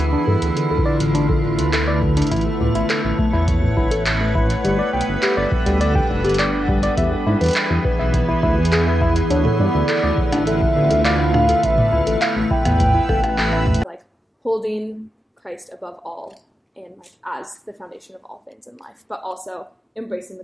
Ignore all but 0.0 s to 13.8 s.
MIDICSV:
0, 0, Header, 1, 7, 480
1, 0, Start_track
1, 0, Key_signature, -1, "minor"
1, 0, Tempo, 582524
1, 1907, Time_signature, 4, 2, 24, 8
1, 11400, End_track
2, 0, Start_track
2, 0, Title_t, "Soft synth lead"
2, 0, Program_c, 0, 80
2, 7665, Note_on_c, 0, 73, 91
2, 7889, Note_off_c, 0, 73, 0
2, 7906, Note_on_c, 0, 74, 98
2, 8594, Note_off_c, 0, 74, 0
2, 8626, Note_on_c, 0, 76, 98
2, 9074, Note_off_c, 0, 76, 0
2, 9105, Note_on_c, 0, 77, 101
2, 9586, Note_on_c, 0, 76, 106
2, 9598, Note_off_c, 0, 77, 0
2, 10061, Note_off_c, 0, 76, 0
2, 10066, Note_on_c, 0, 77, 100
2, 10174, Note_off_c, 0, 77, 0
2, 10307, Note_on_c, 0, 79, 108
2, 11234, Note_off_c, 0, 79, 0
2, 11400, End_track
3, 0, Start_track
3, 0, Title_t, "Synth texture"
3, 0, Program_c, 1, 99
3, 0, Note_on_c, 1, 59, 82
3, 0, Note_on_c, 1, 71, 81
3, 11400, Note_off_c, 1, 59, 0
3, 11400, Note_off_c, 1, 71, 0
3, 11400, End_track
4, 0, Start_track
4, 0, Title_t, "Ambient pad"
4, 0, Program_c, 2, 92
4, 0, Note_on_c, 2, 50, 87
4, 0, Note_on_c, 2, 59, 76
4, 0, Note_on_c, 2, 64, 87
4, 212, Note_on_c, 2, 65, 79
4, 408, Note_on_c, 2, 57, 93
4, 594, Note_off_c, 2, 59, 0
4, 1905, Note_off_c, 2, 65, 0
4, 1907, Note_off_c, 2, 50, 0
4, 2161, Note_on_c, 2, 73, 90
4, 2652, Note_on_c, 2, 71, 83
4, 3827, Note_off_c, 2, 57, 0
4, 3827, Note_on_c, 2, 55, 81
4, 4031, Note_on_c, 2, 69, 76
4, 4128, Note_on_c, 2, 62, 98
4, 4594, Note_off_c, 2, 64, 0
4, 4595, Note_off_c, 2, 73, 0
4, 5746, Note_off_c, 2, 69, 0
4, 5747, Note_off_c, 2, 55, 0
4, 5748, Note_on_c, 2, 52, 91
4, 5847, Note_on_c, 2, 59, 80
4, 5880, Note_on_c, 2, 68, 87
4, 6126, Note_on_c, 2, 64, 74
4, 6514, Note_off_c, 2, 62, 0
4, 6515, Note_off_c, 2, 71, 0
4, 7666, Note_off_c, 2, 68, 0
4, 7667, Note_off_c, 2, 52, 0
4, 7669, Note_on_c, 2, 50, 83
4, 7758, Note_on_c, 2, 57, 78
4, 8435, Note_off_c, 2, 59, 0
4, 8436, Note_on_c, 2, 65, 94
4, 9587, Note_off_c, 2, 65, 0
4, 9588, Note_off_c, 2, 50, 0
4, 9718, Note_on_c, 2, 71, 74
4, 10154, Note_on_c, 2, 76, 92
4, 11400, Note_off_c, 2, 57, 0
4, 11400, Note_off_c, 2, 64, 0
4, 11400, Note_off_c, 2, 71, 0
4, 11400, Note_off_c, 2, 76, 0
4, 11400, End_track
5, 0, Start_track
5, 0, Title_t, "Tine electric piano"
5, 0, Program_c, 3, 4
5, 105, Note_on_c, 3, 62, 71
5, 194, Note_off_c, 3, 62, 0
5, 227, Note_on_c, 3, 69, 73
5, 315, Note_off_c, 3, 69, 0
5, 467, Note_on_c, 3, 50, 76
5, 555, Note_off_c, 3, 50, 0
5, 586, Note_on_c, 3, 69, 77
5, 675, Note_off_c, 3, 69, 0
5, 706, Note_on_c, 3, 74, 70
5, 794, Note_off_c, 3, 74, 0
5, 945, Note_on_c, 3, 62, 82
5, 1034, Note_off_c, 3, 62, 0
5, 1066, Note_on_c, 3, 69, 72
5, 1154, Note_off_c, 3, 69, 0
5, 1305, Note_on_c, 3, 50, 71
5, 1394, Note_off_c, 3, 50, 0
5, 1426, Note_on_c, 3, 69, 76
5, 1515, Note_off_c, 3, 69, 0
5, 1546, Note_on_c, 3, 74, 74
5, 1635, Note_off_c, 3, 74, 0
5, 1787, Note_on_c, 3, 62, 73
5, 1875, Note_off_c, 3, 62, 0
5, 1906, Note_on_c, 3, 64, 77
5, 1994, Note_off_c, 3, 64, 0
5, 2146, Note_on_c, 3, 45, 73
5, 2235, Note_off_c, 3, 45, 0
5, 2266, Note_on_c, 3, 64, 74
5, 2355, Note_off_c, 3, 64, 0
5, 2386, Note_on_c, 3, 69, 79
5, 2475, Note_off_c, 3, 69, 0
5, 2627, Note_on_c, 3, 57, 72
5, 2715, Note_off_c, 3, 57, 0
5, 2746, Note_on_c, 3, 64, 71
5, 2835, Note_off_c, 3, 64, 0
5, 2985, Note_on_c, 3, 45, 72
5, 3074, Note_off_c, 3, 45, 0
5, 3106, Note_on_c, 3, 64, 72
5, 3195, Note_off_c, 3, 64, 0
5, 3226, Note_on_c, 3, 69, 74
5, 3314, Note_off_c, 3, 69, 0
5, 3466, Note_on_c, 3, 57, 75
5, 3555, Note_off_c, 3, 57, 0
5, 3585, Note_on_c, 3, 64, 75
5, 3674, Note_off_c, 3, 64, 0
5, 3826, Note_on_c, 3, 55, 81
5, 3915, Note_off_c, 3, 55, 0
5, 3946, Note_on_c, 3, 74, 74
5, 4035, Note_off_c, 3, 74, 0
5, 4066, Note_on_c, 3, 79, 71
5, 4155, Note_off_c, 3, 79, 0
5, 4306, Note_on_c, 3, 67, 79
5, 4395, Note_off_c, 3, 67, 0
5, 4426, Note_on_c, 3, 74, 74
5, 4515, Note_off_c, 3, 74, 0
5, 4666, Note_on_c, 3, 55, 74
5, 4755, Note_off_c, 3, 55, 0
5, 4786, Note_on_c, 3, 74, 81
5, 4875, Note_off_c, 3, 74, 0
5, 4906, Note_on_c, 3, 79, 73
5, 4995, Note_off_c, 3, 79, 0
5, 5146, Note_on_c, 3, 67, 73
5, 5235, Note_off_c, 3, 67, 0
5, 5266, Note_on_c, 3, 74, 81
5, 5355, Note_off_c, 3, 74, 0
5, 5506, Note_on_c, 3, 55, 73
5, 5595, Note_off_c, 3, 55, 0
5, 5627, Note_on_c, 3, 74, 74
5, 5715, Note_off_c, 3, 74, 0
5, 5747, Note_on_c, 3, 76, 81
5, 5835, Note_off_c, 3, 76, 0
5, 5986, Note_on_c, 3, 64, 73
5, 6075, Note_off_c, 3, 64, 0
5, 6106, Note_on_c, 3, 71, 72
5, 6195, Note_off_c, 3, 71, 0
5, 6345, Note_on_c, 3, 52, 74
5, 6434, Note_off_c, 3, 52, 0
5, 6466, Note_on_c, 3, 71, 71
5, 6555, Note_off_c, 3, 71, 0
5, 6586, Note_on_c, 3, 76, 70
5, 6675, Note_off_c, 3, 76, 0
5, 6827, Note_on_c, 3, 64, 74
5, 6915, Note_off_c, 3, 64, 0
5, 6947, Note_on_c, 3, 64, 73
5, 7035, Note_off_c, 3, 64, 0
5, 7186, Note_on_c, 3, 68, 75
5, 7301, Note_off_c, 3, 68, 0
5, 7307, Note_on_c, 3, 76, 72
5, 7360, Note_off_c, 3, 76, 0
5, 7427, Note_on_c, 3, 64, 98
5, 7515, Note_off_c, 3, 64, 0
5, 7667, Note_on_c, 3, 62, 78
5, 7755, Note_off_c, 3, 62, 0
5, 7787, Note_on_c, 3, 69, 76
5, 7875, Note_off_c, 3, 69, 0
5, 8026, Note_on_c, 3, 50, 75
5, 8115, Note_off_c, 3, 50, 0
5, 8147, Note_on_c, 3, 69, 80
5, 8235, Note_off_c, 3, 69, 0
5, 8267, Note_on_c, 3, 74, 74
5, 8355, Note_off_c, 3, 74, 0
5, 8506, Note_on_c, 3, 62, 73
5, 8595, Note_off_c, 3, 62, 0
5, 8627, Note_on_c, 3, 69, 80
5, 8715, Note_off_c, 3, 69, 0
5, 8866, Note_on_c, 3, 50, 74
5, 8955, Note_off_c, 3, 50, 0
5, 8986, Note_on_c, 3, 69, 75
5, 9075, Note_off_c, 3, 69, 0
5, 9106, Note_on_c, 3, 74, 78
5, 9195, Note_off_c, 3, 74, 0
5, 9346, Note_on_c, 3, 62, 74
5, 9434, Note_off_c, 3, 62, 0
5, 9467, Note_on_c, 3, 69, 74
5, 9555, Note_off_c, 3, 69, 0
5, 9706, Note_on_c, 3, 45, 75
5, 9795, Note_off_c, 3, 45, 0
5, 9827, Note_on_c, 3, 64, 75
5, 9915, Note_off_c, 3, 64, 0
5, 9947, Note_on_c, 3, 69, 74
5, 10035, Note_off_c, 3, 69, 0
5, 10186, Note_on_c, 3, 57, 77
5, 10275, Note_off_c, 3, 57, 0
5, 10307, Note_on_c, 3, 64, 73
5, 10395, Note_off_c, 3, 64, 0
5, 10546, Note_on_c, 3, 45, 82
5, 10635, Note_off_c, 3, 45, 0
5, 10667, Note_on_c, 3, 64, 75
5, 10755, Note_off_c, 3, 64, 0
5, 10787, Note_on_c, 3, 69, 75
5, 10875, Note_off_c, 3, 69, 0
5, 11026, Note_on_c, 3, 57, 80
5, 11115, Note_off_c, 3, 57, 0
5, 11146, Note_on_c, 3, 64, 75
5, 11235, Note_off_c, 3, 64, 0
5, 11400, End_track
6, 0, Start_track
6, 0, Title_t, "Detuned saw bass"
6, 0, Program_c, 4, 39
6, 0, Note_on_c, 4, 38, 100
6, 132, Note_off_c, 4, 38, 0
6, 226, Note_on_c, 4, 43, 101
6, 299, Note_off_c, 4, 43, 0
6, 346, Note_on_c, 4, 38, 96
6, 419, Note_off_c, 4, 38, 0
6, 585, Note_on_c, 4, 38, 99
6, 659, Note_off_c, 4, 38, 0
6, 825, Note_on_c, 4, 33, 89
6, 1111, Note_off_c, 4, 33, 0
6, 1186, Note_on_c, 4, 33, 95
6, 1307, Note_on_c, 4, 38, 89
6, 1319, Note_off_c, 4, 33, 0
6, 1832, Note_off_c, 4, 38, 0
6, 1906, Note_on_c, 4, 33, 100
6, 2052, Note_off_c, 4, 33, 0
6, 2147, Note_on_c, 4, 37, 103
6, 2220, Note_off_c, 4, 37, 0
6, 2267, Note_on_c, 4, 33, 98
6, 2340, Note_off_c, 4, 33, 0
6, 2506, Note_on_c, 4, 33, 100
6, 2579, Note_off_c, 4, 33, 0
6, 2746, Note_on_c, 4, 40, 86
6, 3031, Note_off_c, 4, 40, 0
6, 3107, Note_on_c, 4, 31, 93
6, 3226, Note_on_c, 4, 33, 91
6, 3239, Note_off_c, 4, 31, 0
6, 3751, Note_off_c, 4, 33, 0
6, 3826, Note_on_c, 4, 31, 101
6, 3972, Note_off_c, 4, 31, 0
6, 4067, Note_on_c, 4, 35, 104
6, 4140, Note_off_c, 4, 35, 0
6, 4187, Note_on_c, 4, 31, 94
6, 4260, Note_off_c, 4, 31, 0
6, 4427, Note_on_c, 4, 31, 103
6, 4500, Note_off_c, 4, 31, 0
6, 4667, Note_on_c, 4, 38, 84
6, 4951, Note_off_c, 4, 38, 0
6, 5027, Note_on_c, 4, 29, 95
6, 5147, Note_on_c, 4, 31, 86
6, 5159, Note_off_c, 4, 29, 0
6, 5672, Note_off_c, 4, 31, 0
6, 5747, Note_on_c, 4, 40, 98
6, 5893, Note_off_c, 4, 40, 0
6, 5986, Note_on_c, 4, 44, 100
6, 6059, Note_off_c, 4, 44, 0
6, 6107, Note_on_c, 4, 40, 98
6, 6180, Note_off_c, 4, 40, 0
6, 6347, Note_on_c, 4, 40, 100
6, 6420, Note_off_c, 4, 40, 0
6, 6587, Note_on_c, 4, 35, 85
6, 6871, Note_off_c, 4, 35, 0
6, 6946, Note_on_c, 4, 38, 94
6, 7066, Note_on_c, 4, 40, 89
6, 7079, Note_off_c, 4, 38, 0
6, 7591, Note_off_c, 4, 40, 0
6, 7667, Note_on_c, 4, 38, 100
6, 7813, Note_off_c, 4, 38, 0
6, 7906, Note_on_c, 4, 43, 103
6, 7979, Note_off_c, 4, 43, 0
6, 8027, Note_on_c, 4, 38, 96
6, 8100, Note_off_c, 4, 38, 0
6, 8266, Note_on_c, 4, 38, 102
6, 8339, Note_off_c, 4, 38, 0
6, 8507, Note_on_c, 4, 33, 85
6, 8792, Note_off_c, 4, 33, 0
6, 8867, Note_on_c, 4, 33, 94
6, 8988, Note_on_c, 4, 38, 90
6, 9000, Note_off_c, 4, 33, 0
6, 9512, Note_off_c, 4, 38, 0
6, 9587, Note_on_c, 4, 33, 102
6, 9733, Note_off_c, 4, 33, 0
6, 9827, Note_on_c, 4, 37, 104
6, 9900, Note_off_c, 4, 37, 0
6, 9947, Note_on_c, 4, 33, 97
6, 10020, Note_off_c, 4, 33, 0
6, 10186, Note_on_c, 4, 33, 104
6, 10259, Note_off_c, 4, 33, 0
6, 10426, Note_on_c, 4, 40, 85
6, 10711, Note_off_c, 4, 40, 0
6, 10787, Note_on_c, 4, 31, 91
6, 10907, Note_on_c, 4, 33, 91
6, 10920, Note_off_c, 4, 31, 0
6, 11400, Note_off_c, 4, 33, 0
6, 11400, End_track
7, 0, Start_track
7, 0, Title_t, "Drums"
7, 347, Note_on_c, 9, 42, 64
7, 429, Note_off_c, 9, 42, 0
7, 467, Note_on_c, 9, 42, 52
7, 550, Note_off_c, 9, 42, 0
7, 646, Note_on_c, 9, 36, 113
7, 728, Note_off_c, 9, 36, 0
7, 827, Note_on_c, 9, 42, 66
7, 909, Note_off_c, 9, 42, 0
7, 947, Note_on_c, 9, 42, 53
7, 1029, Note_off_c, 9, 42, 0
7, 1066, Note_on_c, 9, 36, 116
7, 1148, Note_off_c, 9, 36, 0
7, 1306, Note_on_c, 9, 42, 66
7, 1389, Note_off_c, 9, 42, 0
7, 1426, Note_on_c, 9, 39, 110
7, 1426, Note_on_c, 9, 42, 51
7, 1509, Note_off_c, 9, 39, 0
7, 1509, Note_off_c, 9, 42, 0
7, 1666, Note_on_c, 9, 36, 113
7, 1748, Note_off_c, 9, 36, 0
7, 1786, Note_on_c, 9, 42, 65
7, 1827, Note_off_c, 9, 42, 0
7, 1827, Note_on_c, 9, 42, 51
7, 1867, Note_off_c, 9, 42, 0
7, 1867, Note_on_c, 9, 42, 43
7, 1906, Note_off_c, 9, 42, 0
7, 1906, Note_on_c, 9, 36, 80
7, 1906, Note_on_c, 9, 42, 55
7, 1947, Note_off_c, 9, 42, 0
7, 1947, Note_on_c, 9, 42, 30
7, 1986, Note_off_c, 9, 42, 0
7, 1986, Note_on_c, 9, 42, 24
7, 1988, Note_off_c, 9, 36, 0
7, 2068, Note_off_c, 9, 42, 0
7, 2267, Note_on_c, 9, 42, 63
7, 2349, Note_off_c, 9, 42, 0
7, 2386, Note_on_c, 9, 39, 116
7, 2386, Note_on_c, 9, 42, 53
7, 2469, Note_off_c, 9, 39, 0
7, 2469, Note_off_c, 9, 42, 0
7, 2626, Note_on_c, 9, 36, 119
7, 2708, Note_off_c, 9, 36, 0
7, 2866, Note_on_c, 9, 36, 114
7, 2867, Note_on_c, 9, 42, 54
7, 2949, Note_off_c, 9, 36, 0
7, 2949, Note_off_c, 9, 42, 0
7, 3106, Note_on_c, 9, 36, 121
7, 3188, Note_off_c, 9, 36, 0
7, 3225, Note_on_c, 9, 42, 66
7, 3307, Note_off_c, 9, 42, 0
7, 3347, Note_on_c, 9, 39, 114
7, 3347, Note_on_c, 9, 42, 52
7, 3429, Note_off_c, 9, 39, 0
7, 3429, Note_off_c, 9, 42, 0
7, 3586, Note_on_c, 9, 36, 122
7, 3668, Note_off_c, 9, 36, 0
7, 3707, Note_on_c, 9, 42, 68
7, 3789, Note_off_c, 9, 42, 0
7, 3828, Note_on_c, 9, 42, 52
7, 3910, Note_off_c, 9, 42, 0
7, 4127, Note_on_c, 9, 42, 66
7, 4209, Note_off_c, 9, 42, 0
7, 4306, Note_on_c, 9, 39, 122
7, 4306, Note_on_c, 9, 42, 52
7, 4389, Note_off_c, 9, 39, 0
7, 4389, Note_off_c, 9, 42, 0
7, 4546, Note_on_c, 9, 36, 121
7, 4629, Note_off_c, 9, 36, 0
7, 4667, Note_on_c, 9, 42, 64
7, 4749, Note_off_c, 9, 42, 0
7, 4787, Note_on_c, 9, 42, 54
7, 4869, Note_off_c, 9, 42, 0
7, 4906, Note_on_c, 9, 36, 118
7, 4989, Note_off_c, 9, 36, 0
7, 5147, Note_on_c, 9, 42, 29
7, 5187, Note_off_c, 9, 42, 0
7, 5187, Note_on_c, 9, 42, 41
7, 5228, Note_off_c, 9, 42, 0
7, 5228, Note_on_c, 9, 42, 50
7, 5267, Note_off_c, 9, 42, 0
7, 5267, Note_on_c, 9, 39, 118
7, 5267, Note_on_c, 9, 42, 52
7, 5349, Note_off_c, 9, 39, 0
7, 5349, Note_off_c, 9, 42, 0
7, 5506, Note_on_c, 9, 36, 123
7, 5589, Note_off_c, 9, 36, 0
7, 5627, Note_on_c, 9, 42, 65
7, 5709, Note_off_c, 9, 42, 0
7, 5746, Note_on_c, 9, 36, 80
7, 5747, Note_on_c, 9, 42, 52
7, 5829, Note_off_c, 9, 36, 0
7, 5829, Note_off_c, 9, 42, 0
7, 6106, Note_on_c, 9, 42, 28
7, 6127, Note_off_c, 9, 42, 0
7, 6127, Note_on_c, 9, 42, 33
7, 6147, Note_off_c, 9, 42, 0
7, 6147, Note_on_c, 9, 42, 38
7, 6167, Note_off_c, 9, 42, 0
7, 6167, Note_on_c, 9, 42, 43
7, 6187, Note_off_c, 9, 42, 0
7, 6187, Note_on_c, 9, 42, 48
7, 6207, Note_off_c, 9, 42, 0
7, 6207, Note_on_c, 9, 42, 52
7, 6227, Note_off_c, 9, 42, 0
7, 6227, Note_on_c, 9, 39, 120
7, 6227, Note_on_c, 9, 42, 51
7, 6310, Note_off_c, 9, 39, 0
7, 6310, Note_off_c, 9, 42, 0
7, 6466, Note_on_c, 9, 36, 116
7, 6549, Note_off_c, 9, 36, 0
7, 6706, Note_on_c, 9, 36, 115
7, 6706, Note_on_c, 9, 42, 49
7, 6788, Note_off_c, 9, 42, 0
7, 6789, Note_off_c, 9, 36, 0
7, 6946, Note_on_c, 9, 36, 119
7, 7029, Note_off_c, 9, 36, 0
7, 7126, Note_on_c, 9, 42, 61
7, 7186, Note_off_c, 9, 42, 0
7, 7186, Note_on_c, 9, 39, 116
7, 7186, Note_on_c, 9, 42, 48
7, 7269, Note_off_c, 9, 39, 0
7, 7269, Note_off_c, 9, 42, 0
7, 7427, Note_on_c, 9, 36, 120
7, 7509, Note_off_c, 9, 36, 0
7, 7547, Note_on_c, 9, 42, 61
7, 7629, Note_off_c, 9, 42, 0
7, 7667, Note_on_c, 9, 42, 52
7, 7749, Note_off_c, 9, 42, 0
7, 7786, Note_on_c, 9, 45, 92
7, 7869, Note_off_c, 9, 45, 0
7, 8147, Note_on_c, 9, 39, 114
7, 8147, Note_on_c, 9, 42, 47
7, 8229, Note_off_c, 9, 39, 0
7, 8229, Note_off_c, 9, 42, 0
7, 8386, Note_on_c, 9, 36, 112
7, 8469, Note_off_c, 9, 36, 0
7, 8507, Note_on_c, 9, 37, 74
7, 8507, Note_on_c, 9, 42, 61
7, 8589, Note_off_c, 9, 37, 0
7, 8589, Note_off_c, 9, 42, 0
7, 8626, Note_on_c, 9, 42, 49
7, 8709, Note_off_c, 9, 42, 0
7, 8746, Note_on_c, 9, 36, 110
7, 8829, Note_off_c, 9, 36, 0
7, 8986, Note_on_c, 9, 42, 62
7, 9068, Note_off_c, 9, 42, 0
7, 9107, Note_on_c, 9, 39, 112
7, 9107, Note_on_c, 9, 42, 48
7, 9189, Note_off_c, 9, 39, 0
7, 9189, Note_off_c, 9, 42, 0
7, 9227, Note_on_c, 9, 37, 48
7, 9309, Note_off_c, 9, 37, 0
7, 9346, Note_on_c, 9, 37, 73
7, 9346, Note_on_c, 9, 45, 88
7, 9429, Note_off_c, 9, 37, 0
7, 9429, Note_off_c, 9, 45, 0
7, 9466, Note_on_c, 9, 42, 60
7, 9549, Note_off_c, 9, 42, 0
7, 9587, Note_on_c, 9, 36, 80
7, 9587, Note_on_c, 9, 42, 51
7, 9669, Note_off_c, 9, 36, 0
7, 9669, Note_off_c, 9, 42, 0
7, 9706, Note_on_c, 9, 45, 91
7, 9788, Note_off_c, 9, 45, 0
7, 9946, Note_on_c, 9, 42, 60
7, 10028, Note_off_c, 9, 42, 0
7, 10067, Note_on_c, 9, 39, 112
7, 10067, Note_on_c, 9, 42, 49
7, 10149, Note_off_c, 9, 39, 0
7, 10149, Note_off_c, 9, 42, 0
7, 10306, Note_on_c, 9, 36, 111
7, 10389, Note_off_c, 9, 36, 0
7, 10427, Note_on_c, 9, 37, 76
7, 10427, Note_on_c, 9, 42, 60
7, 10427, Note_on_c, 9, 45, 84
7, 10509, Note_off_c, 9, 37, 0
7, 10509, Note_off_c, 9, 42, 0
7, 10509, Note_off_c, 9, 45, 0
7, 10546, Note_on_c, 9, 36, 114
7, 10547, Note_on_c, 9, 42, 51
7, 10629, Note_off_c, 9, 36, 0
7, 10629, Note_off_c, 9, 42, 0
7, 10786, Note_on_c, 9, 36, 109
7, 10787, Note_on_c, 9, 37, 51
7, 10869, Note_off_c, 9, 36, 0
7, 10870, Note_off_c, 9, 37, 0
7, 10907, Note_on_c, 9, 37, 75
7, 10907, Note_on_c, 9, 42, 61
7, 10989, Note_off_c, 9, 37, 0
7, 10989, Note_off_c, 9, 42, 0
7, 11027, Note_on_c, 9, 39, 112
7, 11027, Note_on_c, 9, 42, 49
7, 11109, Note_off_c, 9, 39, 0
7, 11109, Note_off_c, 9, 42, 0
7, 11147, Note_on_c, 9, 37, 50
7, 11229, Note_off_c, 9, 37, 0
7, 11267, Note_on_c, 9, 36, 105
7, 11287, Note_off_c, 9, 36, 0
7, 11287, Note_on_c, 9, 36, 84
7, 11306, Note_off_c, 9, 36, 0
7, 11306, Note_on_c, 9, 36, 74
7, 11326, Note_on_c, 9, 42, 62
7, 11327, Note_off_c, 9, 36, 0
7, 11327, Note_on_c, 9, 36, 58
7, 11347, Note_off_c, 9, 36, 0
7, 11347, Note_on_c, 9, 36, 49
7, 11366, Note_off_c, 9, 36, 0
7, 11366, Note_on_c, 9, 36, 39
7, 11400, Note_off_c, 9, 36, 0
7, 11400, Note_off_c, 9, 42, 0
7, 11400, End_track
0, 0, End_of_file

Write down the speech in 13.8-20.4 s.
like holding Christ above all and like as the foundation of all things in life, but also embracing the